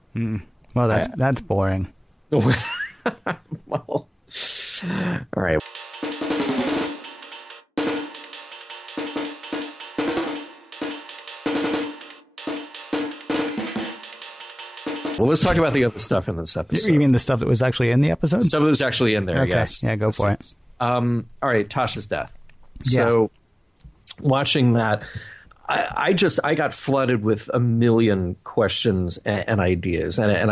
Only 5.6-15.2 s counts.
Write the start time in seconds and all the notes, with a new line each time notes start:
5.66 ride
5.75 ride
5.94 ride
6.03 snare
6.12 ride
6.21 snare
6.30 snare, ride
6.40 snare, ride
6.49 snare, ride
6.58 snare, ride
6.67 snare, ride
6.72 snare, ride
6.77 snare, ride
6.81 snare, ride
6.86 ride
7.04 ride
7.22 ride
7.32 ride
7.50 ride
7.78 snare, ride
7.87 snare, ride
7.96 ride
8.15 ride
8.24 ride
8.33 ride
8.52 ride
8.61 ride
8.70 ride
8.88 ride
8.98 snare
9.07 ride
9.16 snare
9.25 ride
9.43 ride
9.53 snare
9.62 ride
9.80 ride
9.98 snare, ride
10.08 snare, ride
10.17 snare, ride
10.26 snare
10.35 ride
10.72 ride
10.82 snare
10.91 ride
11.09 ride
11.18 ride
11.27 ride
11.46 snare, ride
11.55 snare, ride
11.64 snare, ride
11.74 snare, ride
11.83 ride
12.01 ride
12.10 ride
12.38 ride
12.47 snare
12.56 ride
12.75 ride
12.93 snare, ride
13.11 ride
13.21 ride
13.30 snare, ride
13.34 snare, ride
13.39 snare, ride
13.48 ride
13.58 snare
13.67 ride
13.76 snare
13.85 ride
14.03 ride
14.13 ride
14.22 ride
14.40 ride
14.50 ride
14.59 ride
14.77 ride
14.87 snare
14.96 ride
15.05 snare
15.14 ride